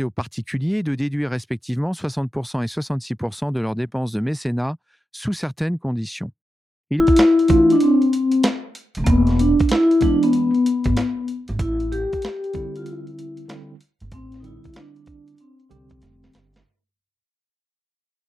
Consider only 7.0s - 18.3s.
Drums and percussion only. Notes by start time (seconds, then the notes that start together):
7.07 kick, closed hi-hat
7.16 snare, closed hi-hat
7.39 closed hi-hat
7.48 kick, closed hi-hat
7.70 closed hi-hat
7.80 closed hi-hat
8.02 closed hi-hat
8.13 closed hi-hat
8.32 closed hi-hat
8.43 snare, closed hi-hat
8.75 closed hi-hat
8.95 closed hi-hat
9.06 kick, closed hi-hat
9.27 snare, closed hi-hat
9.39 closed hi-hat
9.60 kick, closed hi-hat
9.69 snare, closed hi-hat
9.91 closed hi-hat
10.01 kick, closed hi-hat
10.23 closed hi-hat
10.33 closed hi-hat
10.54 closed hi-hat
10.66 closed hi-hat
10.84 kick, closed hi-hat
10.97 snare, closed hi-hat
11.28 closed hi-hat
11.48 closed hi-hat
11.59 kick, closed hi-hat
11.80 closed hi-hat
11.92 closed hi-hat
12.13 kick, closed hi-hat
12.22 snare, closed hi-hat
12.44 closed hi-hat
12.53 kick, closed hi-hat
12.75 closed hi-hat
12.86 closed hi-hat
13.07 closed hi-hat
13.19 closed hi-hat
13.37 closed hi-hat
13.49 snare, closed hi-hat
13.81 closed hi-hat
14.00 closed hi-hat
14.12 kick, closed hi-hat
14.32 snare, closed hi-hat
14.44 closed hi-hat
14.64 kick, closed hi-hat
14.74 snare, closed hi-hat
14.96 closed hi-hat
15.06 kick, closed hi-hat
15.28 closed hi-hat
15.38 closed hi-hat
15.60 closed hi-hat
15.71 closed hi-hat
15.90 kick, closed hi-hat
16.02 snare, closed hi-hat
16.24 snare
16.33 snare, closed hi-hat
16.54 snare, closed hi-hat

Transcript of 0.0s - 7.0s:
aux particuliers de déduire respectivement 60% et 66% de leurs dépenses de mécénat sous certaines conditions. Il